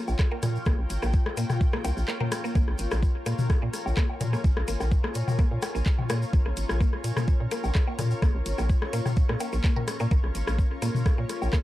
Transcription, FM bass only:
0.08 0.15 A#1 loud
0.43 0.58 A#2 loud
0.66 0.74 A#1 medium
0.79 0.86 A#1 loud
0.90 0.98 G#1 medium
1.02 1.17 A#1 loud
1.37 1.45 A#2 medium
1.84 1.92 C2 loud
1.97 2.04 A#1 loud
2.55 2.63 A#1 medium
2.68 2.75 A#1 loud
2.79 2.87 G#1 medium
2.91 3.06 A#1 loud
3.26 3.34 A#2 medium
3.62 3.69 A#2 medium
3.86 3.93 A#1 loud
4.21 4.36 A#2 loud
4.44 4.52 A#1 loud
4.57 4.64 A#1 loud
4.68 4.76 G#1 medium
4.80 4.95 A#1 loud
5.15 5.23 A#2 medium
5.51 5.58 A#2 medium
5.75 5.82 A#1 loud
6.10 6.25 A#2 loud
6.33 6.41 A#1 loud
6.46 6.53 A#1 loud
6.57 6.65 G#1 medium
6.69 6.84 A#1 loud
7.04 7.12 A#2 medium
7.40 7.47 A#2 medium
7.64 7.71 A#1 loud
7.99 8.14 A#2 loud
8.22 8.30 A#1 loud
8.35 8.42 A#1 loud
8.46 8.54 G#1 medium
8.58 8.73 A#1 loud
8.93 9.01 A#2 medium
9.29 9.36 A#2 medium
9.53 9.60 A#1 loud
10.00 10.07 A#2 loud
10.11 10.19 A#1 medium
10.24 10.31 A#1 loud
10.35 10.43 G#1 medium
10.47 10.62 A#1 medium
10.82 10.90 A#2 medium
11.18 11.25 A#2 medium
11.42 11.49 A#1 loud

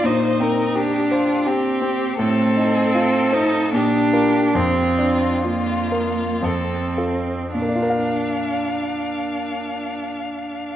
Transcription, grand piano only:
0.04 2.14 A#2 medium
0.40 0.97 C4 soft
0.75 1.32 G4 soft
1.11 1.68 C5 soft
1.46 2.04 G4 medium
1.82 2.19 C4 soft
2.19 3.69 A2 medium
2.57 3.18 D#4 soft
2.95 3.57 F4 medium
3.33 3.73 C5 soft
3.73 4.53 A#2 medium
4.13 4.51 F4 soft
4.13 4.51 A#4 soft
4.55 6.39 F2 medium
4.98 5.73 D4 soft
5.44 6.22 F4 soft
5.92 6.43 A#4 soft
6.43 7.51 F2 soft
6.97 7.50 F4 soft
6.97 7.50 A4 soft
7.54 10.75 A#2 soft
7.62 10.75 A#3 soft
7.69 10.75 D4 soft
7.75 10.75 F4 soft
7.82 10.75 A#4 soft
7.90 10.75 F5 soft

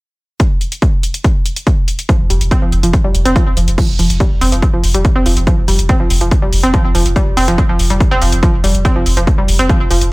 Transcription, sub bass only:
2.20 2.29 F1 medium
2.30 2.40 F1 loud
2.41 2.51 F1 medium
2.62 2.72 F1 medium
2.72 2.83 F1 loud
2.83 2.93 F1 medium
3.04 3.14 F1 medium
3.15 3.25 F1 loud
3.25 3.35 F1 medium
3.47 3.56 F1 medium
3.57 3.67 F1 loud
3.68 3.78 F1 medium
3.89 3.98 F1 medium
3.99 4.09 F1 loud
4.10 4.20 F1 medium
4.31 4.41 F1 medium
4.41 4.52 F1 loud
4.52 4.62 F1 medium
4.73 4.83 F1 medium
4.84 4.94 F1 loud
4.94 5.04 F1 medium
5.16 5.25 F1 medium
5.26 5.36 F1 loud
5.37 5.47 F1 medium
5.58 5.67 F1 medium
5.68 5.78 F1 loud
5.79 5.89 F1 medium
6.00 6.10 F1 medium
6.10 6.21 F1 loud
6.21 6.31 F1 medium
6.42 6.52 F1 medium
6.53 6.63 F1 loud
6.63 6.73 F1 medium
6.85 6.94 F1 medium
6.95 7.05 F1 loud
7.06 7.16 F1 medium
7.27 7.36 F1 medium
7.37 7.47 F1 loud
7.48 7.58 F1 medium
7.69 7.79 F1 medium
7.79 7.90 F1 loud
7.90 8.00 F1 medium
8.11 8.21 F1 medium
8.22 8.32 F1 loud
8.32 8.43 F1 medium
8.54 8.63 F1 medium
8.64 8.74 F1 loud
8.75 8.85 F1 medium
8.96 9.05 F1 medium
9.06 9.16 F1 loud
9.17 9.27 F1 medium
9.38 9.48 F1 medium
9.48 9.59 F1 loud
9.59 9.69 F1 medium
9.80 9.90 F1 medium
9.91 10.01 F1 loud
10.02 10.12 F1 medium

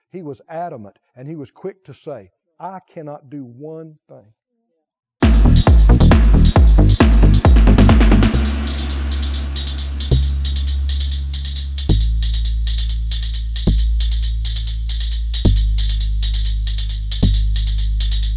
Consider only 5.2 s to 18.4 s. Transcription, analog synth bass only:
5.45 5.60 E1 medium
5.89 5.97 B1 loud
6.00 6.16 E1 loud
6.34 6.49 E1 medium
6.78 6.94 G#1 loud
7.23 7.38 G#1 medium
7.67 7.75 G#1 loud
7.78 7.94 G#1 medium
8.12 8.27 G#1 medium
8.34 10.09 C#2 medium
10.11 11.87 C#2 medium
11.89 13.65 A1 medium
13.67 15.43 A1 medium
15.45 17.20 G#1 medium
17.23 18.37 G#1 medium

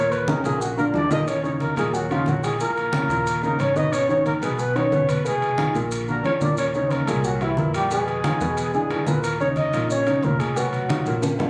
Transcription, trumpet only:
0.00 0.13 C#5 loud
0.12 0.30 B4 medium
0.28 0.44 A#4 medium
0.44 0.63 G#4 medium
0.61 0.77 F#4 medium
0.78 0.85 A#4 medium
0.95 1.10 D5 medium
1.11 1.29 D#5 loud
1.28 1.44 C#5 medium
1.44 1.52 C#5 medium
1.62 1.77 A#4 medium
1.77 1.95 G#4 medium
1.94 2.13 F#4 medium
2.11 2.30 F4 medium
2.29 2.46 F#4 medium
2.44 2.60 G#4 medium
2.61 3.39 A#4 medium
3.44 3.62 A#4 medium
3.60 3.78 C#5 medium
3.77 3.94 D#5 loud
3.92 4.09 C#5 loud
4.10 4.25 C#5 medium
4.26 4.33 A#4 medium
4.43 4.61 G#4 medium
4.59 4.78 B4 medium
4.76 5.11 C#5 loud
5.10 5.25 B4 medium
5.26 5.78 G#4 loud
6.09 6.24 A#4 medium
6.26 6.33 C#5 medium
6.41 6.57 D5 medium
6.58 6.66 C#5 medium
6.75 6.92 C#5 medium
6.91 7.09 A#4 medium
7.08 7.26 G#4 medium
7.25 7.43 F#4 medium
7.42 7.74 E4 medium
7.75 7.90 G4 medium
7.92 8.70 G#4 medium
8.74 9.08 G#4 medium
9.07 9.22 B4 medium
9.23 9.39 A#4 medium
9.40 9.48 C#5 medium
9.57 9.88 D#5 medium
9.91 10.25 C#5 medium
10.24 10.41 A#4 medium
10.40 10.58 G#4 medium
10.57 11.23 F#4 medium

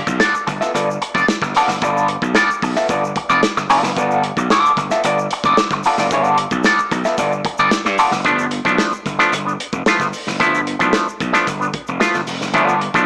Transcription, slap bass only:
0.07 0.19 B1 loud
0.34 muted slap bass stroke soft
0.47 0.59 G1 medium
0.74 0.97 G1 medium
1.15 1.26 F1 medium
1.28 muted slap bass stroke soft
1.42 1.53 G1 medium
1.67 1.79 F#1 medium
1.82 2.16 G1 loud
2.22 2.33 B1 loud
2.49 muted slap bass stroke medium
2.62 2.74 B1 loud
2.89 3.12 G1 loud
3.30 3.41 F1 loud
3.57 3.68 G1 medium
3.70 3.81 F1 medium
3.83 3.94 F#1 loud
3.97 4.30 G1 loud
4.37 4.48 B1 loud
4.64 muted slap bass stroke soft
4.77 4.88 G1 medium
5.04 5.26 G1 loud
5.44 5.55 F1 loud
5.58 muted slap bass stroke medium
5.71 5.82 G1 medium
5.98 6.09 F#1 medium
6.11 6.45 G1 medium
6.51 6.63 B1 loud
6.78 muted slap bass stroke medium
6.91 7.03 B1 medium
7.18 7.41 G1 medium
7.59 7.70 G1 medium
7.85 7.96 G2 medium
8.12 8.23 F#1 medium
8.25 8.59 G1 loud
8.65 8.77 B1 loud
8.93 muted slap bass stroke medium
9.06 9.17 G1 medium
9.32 9.55 G1 medium
9.73 9.84 F1 medium
9.87 muted slap bass stroke medium
10.00 10.11 G1 medium
10.27 10.38 F#1 loud
10.40 10.74 G1 loud
10.80 10.92 B1 loud
11.08 muted slap bass stroke soft
11.21 11.32 B1 medium
11.47 11.70 G1 loud
11.88 11.99 F1 loud
12.15 12.26 G1 medium
12.28 12.39 F1 medium
12.42 12.52 F#1 loud
12.54 12.88 G1 loud
12.94 13.05 B1 loud

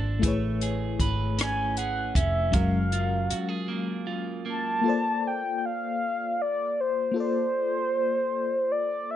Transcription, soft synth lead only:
1.41 1.75 G#5 loud
1.78 2.13 F#5 medium
2.16 2.55 E5 medium
2.54 4.08 F5 medium
4.49 5.29 A5 loud
5.27 5.58 G5 medium
5.58 5.67 G5 medium
5.65 6.43 F5 medium
6.42 6.82 D5 medium
6.80 7.17 C5 medium
7.18 8.73 C5 loud
8.72 9.12 D5 medium
9.11 9.15 E5 loud

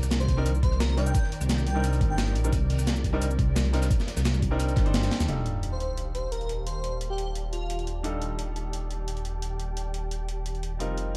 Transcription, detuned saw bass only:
0.03 0.44 C2 medium
0.46 1.13 C2 medium
1.41 2.02 C2 medium
2.01 2.37 G1 medium
2.35 2.51 A#1 medium
2.53 2.77 C2 loud
2.79 3.20 C2 medium
3.22 3.89 C2 medium
4.17 4.78 C2 medium
4.77 5.10 G1 medium
5.20 5.28 D#2 medium
5.29 10.79 D#1 medium
10.80 11.16 F1 medium

